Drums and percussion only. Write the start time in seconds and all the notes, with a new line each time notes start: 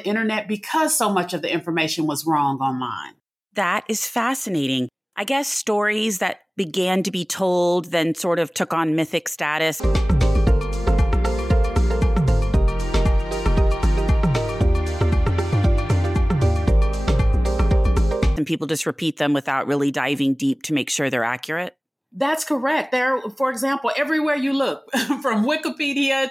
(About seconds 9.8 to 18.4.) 9.84 shaker
9.94 kick, snare, high agogo, low woodblock, shaker
10.09 cross-stick, mid tom, shaker
10.21 snare, open hi-hat, shaker
10.35 high agogo, shaker
10.47 kick, shaker
10.61 high agogo, shaker
10.73 open hi-hat, shaker
10.87 cross-stick, shaker
10.98 kick, high agogo, low woodblock, shaker
11.13 cross-stick, shaker
11.25 cross-stick, open hi-hat, shaker
11.39 high agogo, shaker
11.50 kick, shaker
11.64 high agogo, shaker
11.76 cross-stick, open hi-hat, shaker
11.91 shaker
12.01 kick, high agogo, low woodblock, shaker
12.16 cross-stick, mid tom, shaker
12.28 open hi-hat, shaker
12.42 high agogo, shaker
12.54 kick, shaker
12.68 high agogo, shaker
12.80 open hi-hat, shaker
12.94 cross-stick, snare, shaker
13.05 kick, high agogo, low woodblock, shaker
13.20 shaker
13.32 open hi-hat, shaker
13.46 cross-stick, high agogo, shaker
13.57 kick, shaker
13.71 high agogo, shaker
13.83 cross-stick, open hi-hat, shaker
13.98 shaker
14.08 kick, high agogo, low woodblock, shaker
14.23 cross-stick, mid tom, shaker
14.35 cross-stick, snare, open hi-hat, shaker
14.49 high agogo, shaker
14.61 kick, shaker
14.75 high agogo, shaker
14.87 open hi-hat, shaker
15.01 cross-stick, shaker
15.12 kick, high agogo, low woodblock, shaker
15.26 cross-stick, shaker
15.38 cross-stick, open hi-hat, shaker
15.52 high agogo, shaker
15.63 kick, shaker
15.78 high agogo, shaker
15.90 cross-stick, open hi-hat, shaker
16.05 shaker
16.15 kick, high agogo, low woodblock, shaker
16.30 cross-stick, mid tom, shaker
16.41 open hi-hat, shaker
16.55 high agogo, shaker
16.68 kick, shaker
16.82 high agogo, shaker
16.93 open hi-hat, shaker
17.08 cross-stick, snare, mid tom, shaker
17.19 kick, high agogo, low woodblock, shaker
17.33 shaker
17.46 open hi-hat, shaker
17.59 cross-stick, high agogo, shaker
17.70 kick, shaker
17.84 high agogo, shaker
17.97 cross-stick, open hi-hat, shaker
18.11 shaker
18.22 kick, snare, high agogo, low woodblock, shaker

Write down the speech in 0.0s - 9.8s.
internet because so much of the information was wrong online. That is fascinating. I guess stories that began to be told then sort of took on mythic status